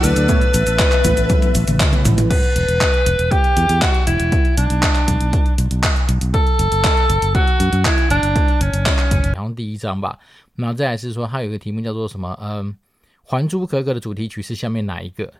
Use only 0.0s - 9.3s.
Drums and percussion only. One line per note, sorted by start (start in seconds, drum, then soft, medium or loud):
0.04 closed hi-hat medium
0.04 cabasa medium
0.16 closed hi-hat medium
0.16 cabasa soft
0.29 kick loud
0.29 closed hi-hat medium
0.29 cabasa soft
0.42 closed hi-hat soft
0.42 cabasa soft
0.54 closed hi-hat medium
0.54 cabasa medium
0.67 closed hi-hat medium
0.67 cabasa soft
0.79 kick loud
0.79 clap loud
0.79 closed hi-hat medium
0.79 cabasa soft
0.92 clap soft
0.92 closed hi-hat soft
0.92 cabasa soft
1.04 kick medium
1.04 closed hi-hat loud
1.04 cabasa medium
1.17 closed hi-hat medium
1.17 cabasa soft
1.30 kick loud
1.30 closed hi-hat medium
1.30 high tom medium
1.30 cabasa soft
1.42 closed hi-hat soft
1.42 high tom medium
1.42 cabasa soft
1.55 closed hi-hat loud
1.55 cabasa medium
1.68 closed hi-hat medium
1.68 mid tom medium
1.68 cabasa soft
1.80 kick loud
1.80 clap loud
1.80 closed hi-hat medium
1.80 mid tom medium
1.80 cabasa soft
1.93 closed hi-hat soft
1.93 mid tom medium
1.93 cabasa soft
2.05 closed hi-hat loud
2.05 mid tom loud
2.05 cabasa medium
2.18 closed hi-hat medium
2.18 mid tom loud
2.18 cabasa soft
2.31 kick loud
2.31 closed hi-hat medium
2.31 crash medium
2.43 closed hi-hat soft
2.56 closed hi-hat medium
2.68 closed hi-hat medium
2.81 kick loud
2.81 clap loud
2.81 closed hi-hat medium
2.94 closed hi-hat soft
3.06 closed hi-hat loud
3.19 closed hi-hat medium
3.31 kick loud
3.31 closed hi-hat medium
3.44 closed hi-hat soft
3.57 closed hi-hat medium
3.69 closed hi-hat medium
3.82 kick loud
3.82 clap loud
3.82 closed hi-hat medium
3.94 closed hi-hat soft
4.07 closed hi-hat loud
4.20 closed hi-hat medium
4.32 kick loud
4.32 closed hi-hat medium
4.45 closed hi-hat soft
4.57 closed hi-hat medium
4.70 closed hi-hat medium
4.83 kick loud
4.83 clap loud
4.83 closed hi-hat medium
4.95 clap soft
4.95 closed hi-hat soft
5.08 kick medium
5.08 closed hi-hat medium
5.21 closed hi-hat medium
5.33 kick loud
5.33 closed hi-hat medium
5.46 closed hi-hat soft
5.58 closed hi-hat medium
5.71 closed hi-hat medium
5.83 kick loud
5.83 clap loud
5.83 closed hi-hat medium
5.96 closed hi-hat soft
6.09 closed hi-hat medium
6.21 closed hi-hat medium
6.34 kick loud
6.34 closed hi-hat medium
6.47 closed hi-hat soft
6.59 closed hi-hat medium
6.72 closed hi-hat medium
6.84 kick loud
6.84 clap loud
6.84 closed hi-hat medium
6.97 closed hi-hat soft
7.10 closed hi-hat medium
7.22 closed hi-hat soft
7.35 kick loud
7.35 closed hi-hat medium
7.47 closed hi-hat soft
7.60 closed hi-hat medium
7.73 closed hi-hat medium
7.85 kick loud
7.85 clap loud
7.85 closed hi-hat medium
7.98 closed hi-hat soft
8.10 closed hi-hat medium
8.23 closed hi-hat medium
8.36 kick loud
8.36 closed hi-hat soft
8.48 closed hi-hat soft
8.61 closed hi-hat medium
8.73 closed hi-hat medium
8.86 kick loud
8.86 clap loud
8.86 closed hi-hat soft
8.99 clap soft
8.99 closed hi-hat soft
9.11 kick medium
9.11 closed hi-hat medium
9.24 closed hi-hat soft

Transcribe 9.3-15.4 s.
好像第一张吧。然后再来是说，他有一个题目叫做什么？嗯、《还珠格格》的主题曲是下面哪一个？